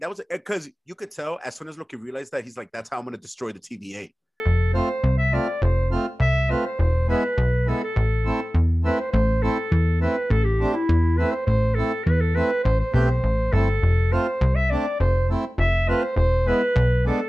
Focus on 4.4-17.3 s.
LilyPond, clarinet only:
\new Staff \with { instrumentName = "Clarinet" } { \time 2/4 \key a \minor \tempo 4 = 102 a'8 c''8. e''16 d''8 | c''8 r8 e''8 b'16 c''16 | c''8 b'4 a'16 a'16~ | a'4~ a'16 r16 b'16 c''16 |
c''8 a'4 b'8 | a'16 g'8 e'8. b'16 c''16 | c''8 a'8 b'16 a'16 b'8 | c''16 c''16 b'16 c''8. a'8~ |
a'8 c''8. e''16 d''8 | c''8 r8 e''8 b'16 c''16 | c''8 b'4 a'16 a'16 | }